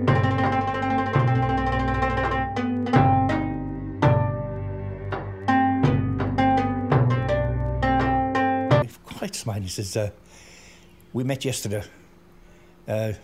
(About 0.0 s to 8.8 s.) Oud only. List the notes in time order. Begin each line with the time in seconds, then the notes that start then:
0.08 C4
0.15 C4
0.23 C4
0.31 C4
0.38 C4
0.46 C4
0.52 C4
0.61 C4
0.67 C4
0.74 C4
0.82 C4
0.90 C4
0.98 C4
1.06 C4
1.13 C4
1.19 C4
1.27 C4
1.35 C4
1.42 C4
1.49 C4
1.57 C4
1.66 C4
1.72 C4
1.79 C4
1.88 C4
1.94 C4
2.02 C4
2.10 C4
2.17 C4
2.25 C4
2.31 C4
2.56 B3
2.86 B3
2.93 C4
3.29 D#4
4.02 D4
5.48 C4
5.85 B3
6.38 C4
6.57 B3
7.10 C4
7.29 D4
7.83 C4
8.01 C4
8.35 C4
8.71 D4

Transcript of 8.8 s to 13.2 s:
he quite smiling. He says, uh, We met yesterday. Uh,